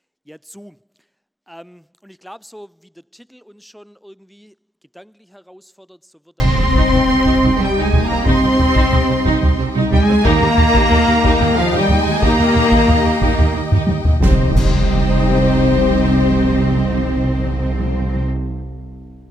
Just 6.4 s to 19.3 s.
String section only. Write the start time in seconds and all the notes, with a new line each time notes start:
Already playing: D#4 G4 D#5 G5
10.23 D#4 G4 D#5 G5
14.23 D#4 G4 D#5 G5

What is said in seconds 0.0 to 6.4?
ja zu. Ähm, und ich glaube, so wie der Titel uns schon irgendwie gedanklich herausfordert, so wird